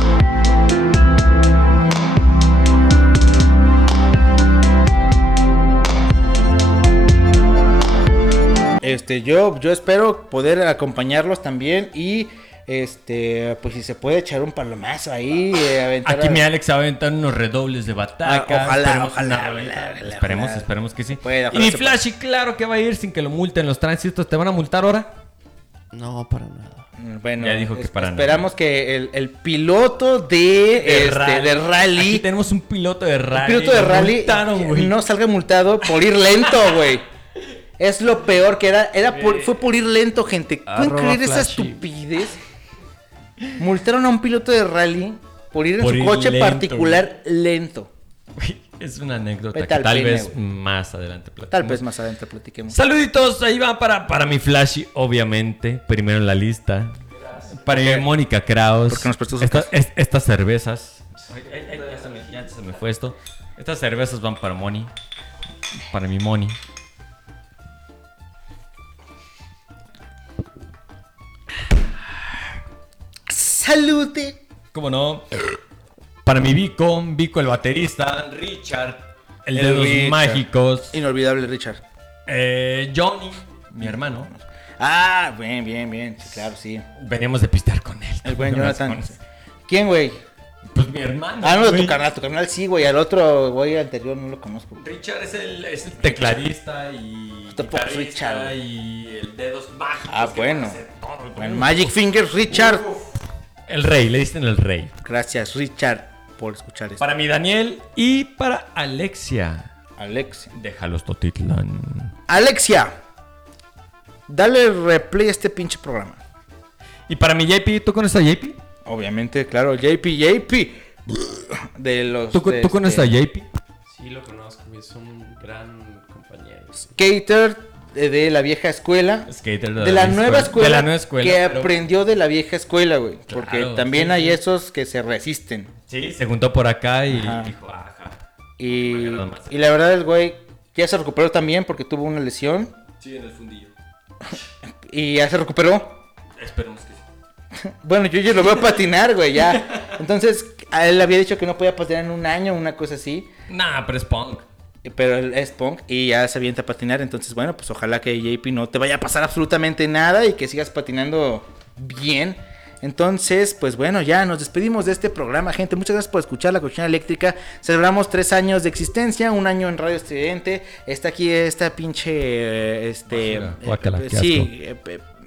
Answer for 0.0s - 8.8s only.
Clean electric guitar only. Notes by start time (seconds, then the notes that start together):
Already playing: E4
0.20 G4
0.70 F4
0.94 E4
2.90 D4
4.13 C4
4.38 D4
4.63 E4
4.87 G4
6.84 F4
8.07 A4
8.56 G4